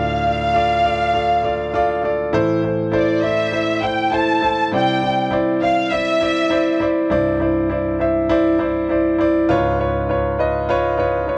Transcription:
Already playing: D2 A2 F4 A4 D5 F5
0.25 F4 A4 D5
0.54 F4 A4 D5
0.84 F4 A4 D5
1.13 F4 A4 D5
1.43 F4 A4 D5
1.74 F4 A4 D5
2.04 F4 A4 D5
2.33 A2 E3 E4 A4 C5
2.62 E4 A4 C5
2.92 E4 A4 C5 D5
3.22 E4 A4 D5 E5
3.52 E4 A4 C5
3.81 E4 A4 C5 G5
4.11 E4 A4 C5 A5
4.41 E4 A4 C5
4.72 C3 G3 E4 C5 D5 G5
5.02 E4 C5 D5
5.31 E4 C5 D5
5.61 E4 C5 D5 F5
5.91 E4 C5 D5 E5
6.21 E4 C5 D5
6.50 E4 C5 D5
6.80 E4 C5 D5
7.10 C2 G2 E4 C5 D5
7.40 E4 C5 D5
7.70 E4 C5 D5
7.99 E4 C5 E5
8.29 E4 C5 D5
8.59 E4 C5 D5
8.89 E4 C5 D5
9.18 E4 C5 D5
9.49 C#2 G#2 F4 B4 C#5
9.79 F4 B4 C#5
10.09 F4 B4 C#5
10.38 F4 B4 D#5
10.69 F4 B4 C#5
10.98 F4 B4 C#5
11.27 F4 B4 C#5

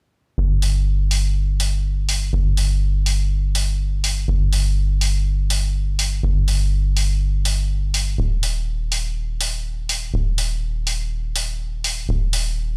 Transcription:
0.38 G1
0.62 open hi-hat
1.11 open hi-hat
1.60 open hi-hat
2.09 open hi-hat
2.33 G1
2.57 open hi-hat
3.06 open hi-hat
3.55 open hi-hat
4.04 open hi-hat
4.28 G1
4.53 open hi-hat
5.01 open hi-hat
5.50 open hi-hat
5.99 open hi-hat
6.23 G1
6.48 open hi-hat
6.97 open hi-hat
7.45 open hi-hat
7.94 open hi-hat
8.18 D#1
8.43 open hi-hat
8.92 open hi-hat
9.41 open hi-hat
9.89 open hi-hat
10.14 D#1
10.38 open hi-hat
10.87 open hi-hat
11.36 open hi-hat
11.84 open hi-hat
12.09 D#1
12.33 open hi-hat

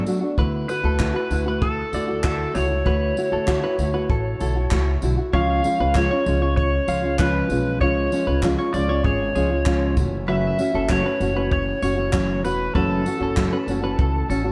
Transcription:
0.06 F#3 A3 D4 F#4, tambourine
0.21 A3 D4 F#4
0.38 D2 D3 A3 E4 F#4 B4, kick
0.69 D3 A3 E4 F#4 B4, tambourine
0.83 D2 A3 E4 F#4 A4
0.99 D3 A3 E4 F#4, kick, clap
1.14 A3 E4 F#4 B4
1.30 D2 D3 A3 E4 F#4, tambourine
1.46 A3 E4 F#4 B4
1.62 A4, kick
1.92 D2 D3 A3 E4 F#4 D5, tambourine
2.08 A3 E4 F#4
2.23 D3 A3 E4 F#4 A4, kick, clap
2.54 C#2 D3 A3 E4 F#4 C#5, tambourine
2.69 A3 E4 F#4
2.84 D2 D3 A3 E4 F#4 B4, kick
3.16 D3 A3 E4 F#4, tambourine
3.32 D2 A3 E4 F#4 A4
3.46 D3 A3 E4 F#4, kick, clap
3.62 A3 E4 F#4 B4
3.78 D2 D3 A3 E4 F#4, tambourine
3.94 A3 E4 F#4 B4
4.09 A1 A4, kick
4.39 B1 D3 A3 E4 F#4 A4, tambourine
4.55 A3 E4 F#4
4.71 C#2 A3 E4 F#4, kick, clap
5.01 B1 D3 A3 E4 F#4, tambourine
5.17 A3 E4 F#4
5.33 C#2 C#3 F3 G#3 C#4 F4 C#5 F5, kick
5.64 F3 G#3 C#4 F4, tambourine
5.79 C#2 G#3 C#4 F4 B4
5.95 C#3 F3 G#3 C#4 F4 C#5, kick, clap
6.11 G#3 C#4 F4 C#5
6.25 C#2 F3 G#3 C#4 F4, tambourine
6.41 G#3 C#4 F4 C#5
6.57 C#5, kick
6.87 C#2 F3 G#3 C#4 F4 F5, tambourine
7.03 G#3 C#4 F4
7.19 C#3 F3 G#3 C#4 F4 B4, kick, clap
7.49 B1 F3 G#3 C#4 F4, tambourine
7.81 C#2 C#3 F3 G#3 C#4 F4 C#5, kick
8.11 F3 G#3 C#4 F4, tambourine
8.27 C#2 G#3 C#4 F4 B4
8.43 C#3 F3 G#3 C#4 F4, kick, clap
8.58 G#3 C#4 F4 C#5
8.73 C#2 F3 G#3 C#4 F4 D5, tambourine
8.89 G#3 C#4 F4 C#5
9.04 G#1 G#4 C#5, kick
9.35 C#2 F3 G#3 C#4 F4 G#4, tambourine
9.50 G#3 C#4 F4
9.66 C#3 F3 G#3 C#4 F4, kick, clap
9.96 F#1 E3 A3 C#4 F#4, kick, tambourine
10.26 F#2 C#3 E3 A3 C#4 F#4 B4 E5
10.57 E3 A3 C#4 F#4, tambourine
10.73 F#1 E3 A3 C#4 F#4 A4
10.89 F#2 C#3 E3 A3 C#4 F#4 C#5, kick, clap
11.04 E3 A3 C#4 F#4 B4
11.20 F#1 E3 A3 C#4 F#4, tambourine
11.35 E3 A3 C#4 F#4 B4
11.52 C#5, kick
11.81 F#1 E3 A3 C#4 F#4 C#5, tambourine
11.96 E3 A3 C#4 F#4
12.11 F#2 C#3 E3 A3 C#4 F#4, kick, clap
12.43 E1 E3 A3 C#4 F#4 B4, tambourine
12.74 F#1 F#2 C#3 E3 A3 C#4 F#4 A4 B4, kick
13.04 E3 A3 C#4 F#4, tambourine
13.19 F#1 E3 A3 C#4 F#4 A4
13.36 F#2 C#3 E3 A3 C#4 F#4, kick, clap
13.52 E3 A3 C#4 F#4 B4
13.67 F#1 E3 A3 C#4 F#4, tambourine
13.82 E3 A3 C#4 F#4 B4
13.99 C#2 A4, kick
14.29 A1 E3 A3 C#4 F#4 A4, tambourine
14.44 E3 A3 C#4 F#4

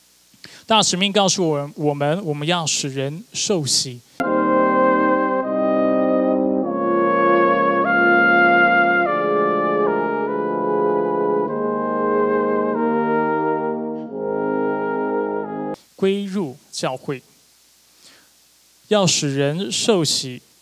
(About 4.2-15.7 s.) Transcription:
4.23 D#2 G3 C4 D#4 C5
5.43 C2 G3 C4 D#4 D#5
6.62 C#2 F3 A#3 F4 C#5
7.85 F3 A#3 F4 F5
9.06 D2 F3 G#3 G#4 D5
9.87 A#4
10.27 F3 G#3 G#4 B4
11.46 D#2 D#3 G#3 G#4 C5
12.74 D#3 A#3 G4 A#4
14.09 G#1 D#3 C4 G#4 A#4
15.44 D#3 C4 G#4

